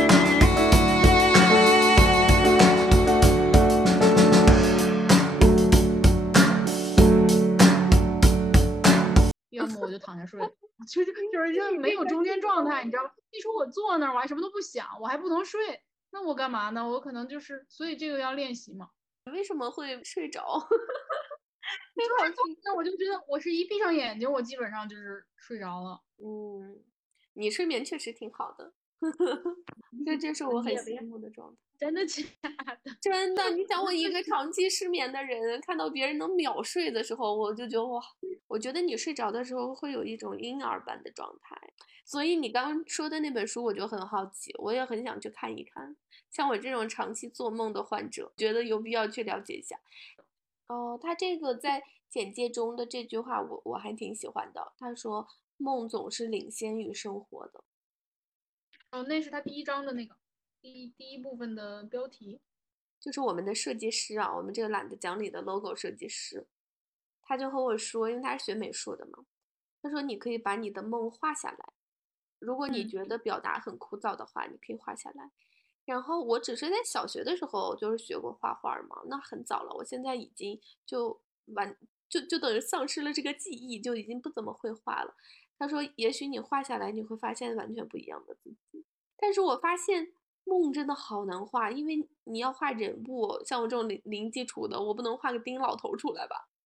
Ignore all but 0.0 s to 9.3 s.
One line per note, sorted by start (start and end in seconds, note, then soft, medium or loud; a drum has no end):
0.00 1.93 D2 medium
0.00 1.93 D3 medium
0.00 0.56 A3 medium
0.00 0.11 D4 loud
0.00 0.56 D4 medium
0.00 0.51 E4 medium
0.00 1.03 F#4 medium
0.09 0.41 F#3 medium
0.09 0.41 A3 medium
0.09 0.40 D4 medium
0.09 0.44 D4 medium
0.09 0.39 F#4 medium
0.09 snare loud
0.09 clap medium
0.25 snare soft
0.25 closed hi-hat soft
0.40 0.71 A3 soft
0.40 0.72 D4 soft
0.40 0.72 F#4 medium
0.40 3.86 F#4 loud
0.40 kick medium
0.40 closed hi-hat medium
0.56 0.99 A3 medium
0.56 0.99 D4 medium
0.56 0.99 E4 medium
0.56 closed hi-hat soft
0.72 1.03 D3 medium
0.72 1.03 F#3 medium
0.72 1.04 A3 medium
0.72 1.03 D4 medium
0.72 1.01 F#4 medium
0.72 kick medium
0.72 closed hi-hat medium
0.88 closed hi-hat soft
1.02 1.46 A3 medium
1.02 1.34 A3 soft
1.02 1.46 D4 medium
1.02 1.35 D4 soft
1.02 1.34 F#4 medium
1.02 1.46 F#4 medium
1.02 kick medium
1.02 closed hi-hat medium
1.20 closed hi-hat soft
1.34 1.66 F#3 medium
1.34 1.66 A3 medium
1.34 1.65 D4 medium
1.34 snare loud
1.34 clap medium
1.50 1.93 A3 medium
1.50 1.93 D4 medium
1.50 1.93 A4 medium
1.65 1.96 A3 soft
1.65 1.97 D4 medium
1.65 1.97 F#4 medium
1.65 closed hi-hat medium
1.82 closed hi-hat soft
1.96 4.43 D2 medium
1.96 2.28 D3 medium
1.96 4.43 D3 medium
1.96 2.29 F#3 medium
1.96 2.40 A3 medium
1.96 2.29 A3 medium
1.96 2.40 D4 medium
1.96 2.28 D4 medium
1.96 2.40 F#4 medium
1.96 2.26 F#4 medium
1.96 kick loud
1.96 closed hi-hat medium
2.13 closed hi-hat soft
2.28 2.59 A3 soft
2.28 2.60 D4 medium
2.28 2.60 F#4 medium
2.28 kick medium
2.28 closed hi-hat medium
2.44 3.01 A3 medium
2.44 3.01 D4 medium
2.44 3.01 F#4 medium
2.44 closed hi-hat soft
2.59 2.91 F#3 medium
2.59 2.91 A3 medium
2.59 snare loud
2.59 clap medium
2.76 snare soft
2.90 3.22 A3 soft
2.90 3.22 D4 soft
2.90 3.22 F#4 medium
2.90 kick medium
2.90 closed hi-hat medium
3.06 3.49 A3 medium
3.06 3.49 D4 medium
3.06 3.50 F#4 medium
3.06 closed hi-hat soft
3.22 3.53 D3 medium
3.22 3.54 F#3 medium
3.22 3.54 A3 medium
3.22 3.53 D4 medium
3.22 3.52 F#4 medium
3.22 kick medium
3.22 closed hi-hat loud
3.53 3.96 A3 medium
3.53 3.84 A3 soft
3.53 3.96 D4 medium
3.53 3.85 D4 soft
3.53 3.85 F#4 medium
3.53 3.96 F#4 medium
3.53 kick medium
3.53 closed hi-hat medium
3.70 closed hi-hat soft
3.84 4.16 F#3 medium
3.84 4.16 A3 medium
3.84 4.16 D4 medium
3.84 4.14 F#4 medium
3.84 snare soft
4.00 4.43 A3 medium
4.00 4.43 D4 medium
4.00 4.44 A4 medium
4.00 snare medium
4.15 4.47 A3 soft
4.15 4.47 D4 medium
4.15 4.47 F#4 medium
4.15 snare medium
4.32 snare medium
4.47 5.39 D3 soft
4.47 4.79 D3 medium
4.47 5.40 F#3 soft
4.47 4.79 F#3 medium
4.47 4.79 A3 medium
4.47 5.40 A3 medium
4.47 4.78 D4 medium
4.47 4.76 F#4 medium
4.47 kick loud
4.47 crash medium
4.63 closed hi-hat soft
4.78 5.09 A3 soft
4.78 5.09 D4 soft
4.78 5.10 F#4 medium
4.78 closed hi-hat medium
5.09 5.41 D3 medium
5.09 5.41 F#3 medium
5.09 5.41 A3 medium
5.09 5.41 D4 medium
5.09 5.39 F#4 medium
5.09 snare loud
5.09 clap medium
5.09 closed hi-hat medium
5.40 5.69 D3 soft
5.40 5.69 F#3 soft
5.40 5.69 A3 soft
5.40 5.71 A3 soft
5.40 5.72 D4 medium
5.40 5.72 F#4 medium
5.40 kick medium
5.40 closed hi-hat medium
5.58 closed hi-hat soft
5.72 6.03 F#3 medium
5.72 6.04 A3 medium
5.72 6.03 D4 medium
5.72 6.02 F#4 medium
5.72 kick medium
5.72 closed hi-hat loud
6.03 6.34 A3 soft
6.03 6.34 D4 soft
6.03 6.35 F#4 soft
6.03 kick medium
6.03 closed hi-hat medium
6.34 6.66 D3 medium
6.34 6.66 F#3 medium
6.34 6.66 A3 medium
6.34 6.66 D4 medium
6.34 6.64 F#4 medium
6.34 snare loud
6.34 clap medium
6.34 closed hi-hat medium
6.65 6.97 A3 medium
6.65 6.97 D4 medium
6.65 6.97 F#4 medium
6.65 open hi-hat medium
6.97 9.31 D3 soft
6.97 7.29 D3 medium
6.97 9.31 F#3 soft
6.97 7.29 F#3 medium
6.97 9.31 A3 medium
6.97 7.29 A3 medium
6.97 7.29 D4 medium
6.97 7.27 F#4 medium
6.97 kick loud
6.97 closed hi-hat medium
7.28 7.59 A3 medium
7.28 7.60 D4 medium
7.28 7.60 F#4 medium
7.28 closed hi-hat medium
7.59 7.91 D3 medium
7.59 7.91 F#3 medium
7.59 7.91 A3 medium
7.59 7.91 D4 medium
7.59 7.89 F#4 medium
7.59 snare loud
7.59 clap medium
7.59 closed hi-hat medium
7.90 8.22 A3 medium
7.90 8.22 D4 medium
7.90 8.22 F#4 medium
7.90 kick medium
7.90 closed hi-hat medium
8.22 8.54 F#3 medium
8.22 8.54 A3 medium
8.22 8.53 D4 medium
8.22 8.52 F#4 medium
8.22 kick medium
8.22 closed hi-hat loud
8.53 8.85 A3 soft
8.53 8.85 D4 soft
8.53 8.85 F#4 soft
8.53 kick medium
8.53 closed hi-hat medium
8.85 9.16 D3 medium
8.85 9.17 F#3 medium
8.85 9.17 A3 medium
8.85 9.16 D4 medium
8.85 9.15 F#4 medium
8.85 snare loud
8.85 clap medium
8.85 closed hi-hat medium
9.16 9.31 A3 soft
9.16 9.31 D4 soft
9.16 9.31 F#4 medium
9.16 kick medium
9.16 open hi-hat medium